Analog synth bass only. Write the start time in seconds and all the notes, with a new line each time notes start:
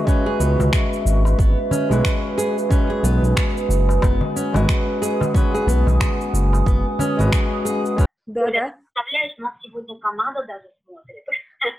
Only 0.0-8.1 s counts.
0.40 C#2
0.59 C#2
1.05 G#1
1.39 G#1
1.90 B1
3.03 B1
3.22 B1
3.69 F#1
4.03 F#1
4.54 G#1
5.67 B1
5.87 B1
6.33 F#1
6.66 F#1
7.19 G#1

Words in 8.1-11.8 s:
да, Оля, да? представляешь, нас сегодня Канада даже смотрит.